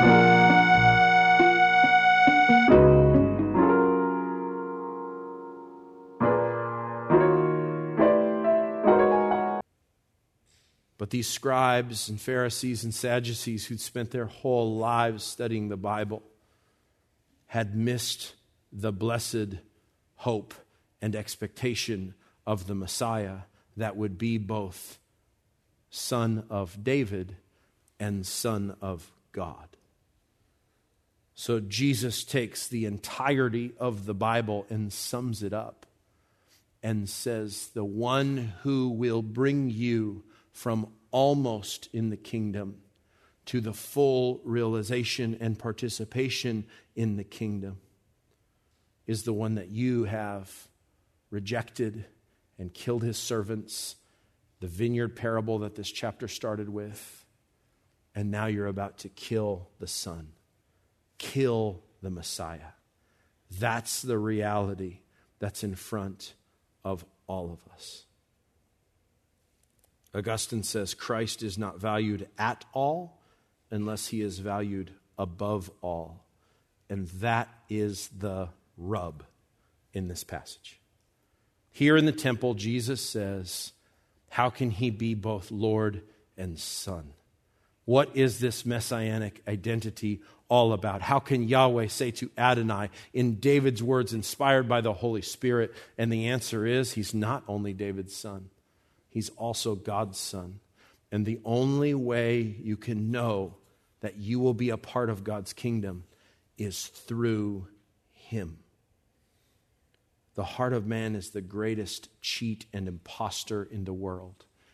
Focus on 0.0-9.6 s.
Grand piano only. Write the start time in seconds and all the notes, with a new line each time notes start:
0.00 A#2 F3
0.04 D4 G#4
0.09 A#4
2.68 C#3 G#3 D#4 F#4
2.72 B4
3.54 F#3 C#4
3.58 F4 G#4
3.63 A4
3.69 A#4
6.20 A#2 A#3 D4 G#4
6.25 B4
7.10 D#3 A#3 F4 F#4
7.14 C5
7.20 C#5
7.97 A3 E4 G4 B4 C5
8.02 D5
8.44 E5
8.84 G#3 D#4 F#4
8.88 A#4 B4 F#5
8.92 C5
8.99 C#5
9.11 G#5
9.31 F#5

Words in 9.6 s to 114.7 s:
But these scribes and Pharisees and Sadducees who'd spent their whole lives studying the Bible had missed the blessed hope and expectation of the Messiah that would be both son of David and son of God. So Jesus takes the entirety of the Bible and sums it up and says, The one who will bring you from almost in the kingdom to the full realization and participation in the kingdom is the one that you have rejected and killed his servants, the vineyard parable that this chapter started with, and now you're about to kill the Son, kill the Messiah. That's the reality that's in front of all of us. Augustine says Christ is not valued at all unless he is valued above all. And that is the rub in this passage. Here in the temple, Jesus says, How can he be both Lord and Son? What is this messianic identity all about? How can Yahweh say to Adonai in David's words inspired by the Holy Spirit? And the answer is he's not only David's son, he's also God's son. And the only way you can know that you will be a part of God's kingdom is through him. The heart of man is the greatest cheat and impostor in the world.